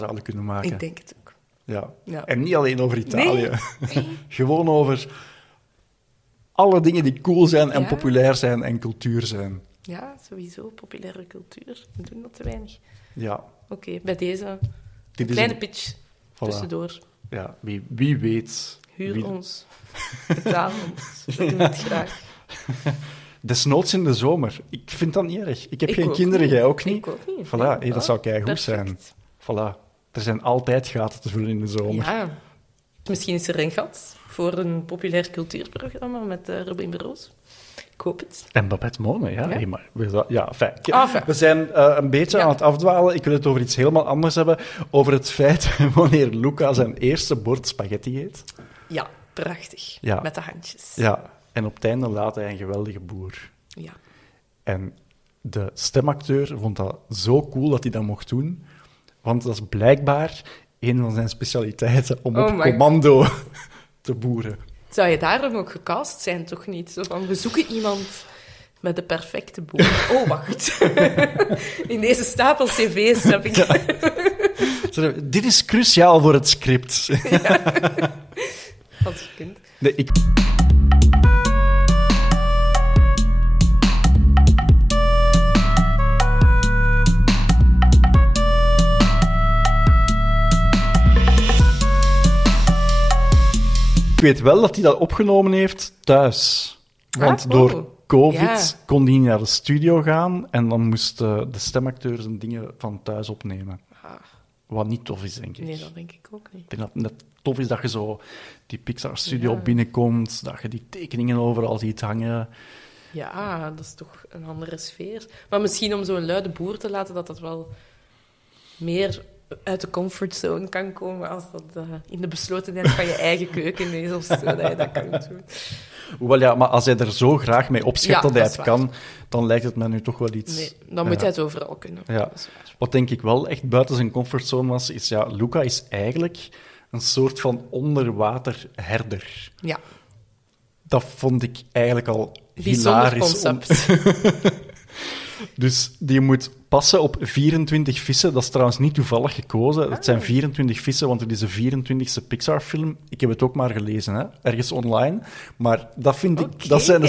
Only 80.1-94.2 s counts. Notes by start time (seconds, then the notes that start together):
Already playing: E1
80.16 open hi-hat, low conga
80.27 E1
80.37 snare
80.59 C#2, closed hi-hat, low conga, low woodblock
80.70 kick, high conga
80.91 low woodblock
81.02 kick, closed hi-hat, high conga
81.13 low woodblock
81.23 F#1 B4, kick
81.45 C#5, closed hi-hat, high conga
81.88 D5, open hi-hat, low conga
81.99 E1
82.10 C#5, snare
82.31 D5, closed hi-hat, low conga, low woodblock
82.75 C#5, closed hi-hat, low woodblock
82.96 kick
83.17 closed hi-hat, high conga
83.61 kick, open hi-hat, low conga
83.72 E1
83.82 snare
84.04 C#2, closed hi-hat, low conga, low woodblock
84.15 kick, high conga
84.37 low woodblock
84.47 F#1, kick, closed hi-hat, high conga
84.58 A1, low woodblock
84.69 E1, kick
84.90 D5, closed hi-hat, high conga
85.33 open hi-hat, low conga
85.45 D1
85.55 E5, snare
85.77 closed hi-hat, low conga, low woodblock
85.99 C#5
86.20 B4, closed hi-hat, low woodblock
86.41 kick
86.63 closed hi-hat, high conga
87.06 open hi-hat, low conga
87.17 D1
87.28 snare
87.49 B1, closed hi-hat, low conga, low woodblock
87.61 kick, high conga
87.82 low woodblock
87.92 kick, closed hi-hat, high conga
88.04 low woodblock
88.14 E1 C#5, kick
88.35 D5, closed hi-hat, high conga
88.78 open hi-hat, low conga
88.90 D1
89.00 E5, snare
89.22 closed hi-hat, low conga, low woodblock
89.65 closed hi-hat, low woodblock
89.87 kick
90.08 closed hi-hat, high conga
90.51 open hi-hat, low conga
90.63 D1
90.73 snare, reverse cymbal
90.94 B1, closed hi-hat, low conga, low woodblock
91.06 kick, high conga
91.16 cross-stick
91.28 cross-stick, low woodblock
91.37 E1, cross-stick, closed hi-hat, high conga
91.49 A1, cross-stick, low woodblock
91.59 F#1 B4, kick, ride
91.81 C#5, closed hi-hat, high conga
92.03 ride
92.24 D5, open hi-hat, low conga
92.35 E1
92.46 E5, snare, ride
92.67 D5, closed hi-hat, low conga, low woodblock
92.89 ride
93.11 C#5, closed hi-hat, low woodblock
93.32 kick, ride
93.53 closed hi-hat, high conga
93.75 ride
93.96 open hi-hat, low conga
94.08 E1